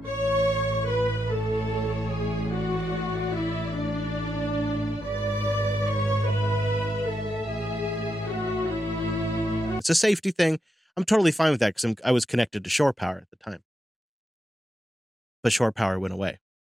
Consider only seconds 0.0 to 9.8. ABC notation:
X:1
M:6/8
L:1/16
Q:3/8=49
K:A
V:1 name="Violin section"
c'4 b2 a4 g2 | f4 e2 d6 | d'4 c'2 b4 a2 | g4 f2 e4- e f |]
V:2 name="Violin section"
z6 c6 | d12 | B6 e6- | e6 c6 |]
V:3 name="Viola section"
c4 B2 A4 G2 | F4 E2 D6 | d4 c2 B4 A2 | G4 F2 E4- E F |]
V:4 name="Cello section" clef=bass
A,,12- | A,,12 | G,,12 | A,,12 |]
V:5 name="Double bass section" clef=bass
A,,,12- | A,,,12 | G,,,12 | A,,,12 |]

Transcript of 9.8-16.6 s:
It's a safety thing. I'm totally fine with that because I was connected to shore power at the time. But shore power went away.